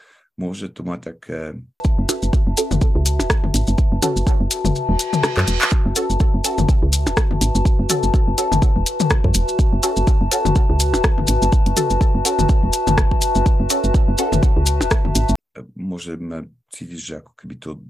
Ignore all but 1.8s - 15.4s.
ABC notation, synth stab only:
X:1
M:4/4
L:1/8
Q:"Swing 16ths" 1/4=124
K:F#m
V:1 name="Synth stab"
z [CFA] z [CFA] z4 | z [CFA] z6 | z [CFA] z [CFA] z4 | z [CFA] z [CFA] z4 |
z [CFA] z [CFA] z4 | z [CFA] z [CFA] z4 | z [CFA] z [CFA] z4 |]